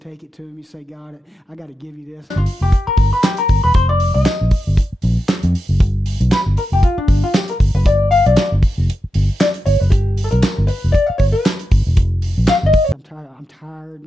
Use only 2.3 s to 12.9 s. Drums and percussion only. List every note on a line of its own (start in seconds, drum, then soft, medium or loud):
2.46 open hi-hat medium
2.72 kick medium
2.72 closed hi-hat medium
2.97 kick loud
2.97 open hi-hat medium
3.24 snare loud
3.24 clap medium
3.24 closed hi-hat medium
3.24 tambourine medium
3.37 closed hi-hat medium
3.49 kick loud
3.49 open hi-hat medium
3.74 kick loud
3.74 closed hi-hat medium
4.00 open hi-hat medium
4.25 snare loud
4.25 clap medium
4.25 closed hi-hat medium
4.25 tambourine medium
4.51 kick medium
4.51 open hi-hat medium
4.77 kick medium
4.77 closed hi-hat medium
5.02 open hi-hat medium
5.29 snare loud
5.29 clap medium
5.29 closed hi-hat medium
5.29 tambourine medium
5.43 closed hi-hat medium
5.55 open hi-hat medium
5.80 kick loud
5.80 closed hi-hat medium
6.06 open hi-hat medium
6.21 closed hi-hat soft
6.31 snare loud
6.31 clap medium
6.31 closed hi-hat medium
6.31 tambourine loud
6.57 open hi-hat medium
6.83 kick loud
6.83 closed hi-hat medium
7.08 kick medium
7.08 open hi-hat medium
7.34 snare loud
7.34 clap medium
7.34 closed hi-hat medium
7.34 tambourine loud
7.48 closed hi-hat medium
7.60 kick medium
7.60 open hi-hat medium
7.86 kick loud
7.86 closed hi-hat medium
8.12 open hi-hat medium
8.26 closed hi-hat medium
8.36 snare loud
8.36 clap medium
8.36 closed hi-hat medium
8.36 tambourine medium
8.63 kick medium
8.63 open hi-hat medium
8.90 closed hi-hat medium
9.14 open hi-hat medium
9.41 snare loud
9.41 clap medium
9.41 closed hi-hat medium
9.41 tambourine medium
9.54 closed hi-hat medium
9.66 open hi-hat medium
9.92 kick loud
9.92 closed hi-hat medium
10.17 open hi-hat medium
10.32 closed hi-hat medium
10.42 snare loud
10.42 clap medium
10.42 closed hi-hat medium
10.42 tambourine medium
10.68 open hi-hat medium
10.94 kick medium
10.94 closed hi-hat medium
11.19 kick medium
11.19 open hi-hat medium
11.46 snare loud
11.46 clap medium
11.46 closed hi-hat medium
11.46 tambourine loud
11.59 closed hi-hat medium
11.71 kick loud
11.71 open hi-hat medium
11.97 kick loud
11.97 closed hi-hat medium
12.22 open hi-hat medium
12.47 snare loud
12.47 clap medium
12.47 closed hi-hat medium
12.47 tambourine medium
12.73 kick loud
12.73 open hi-hat medium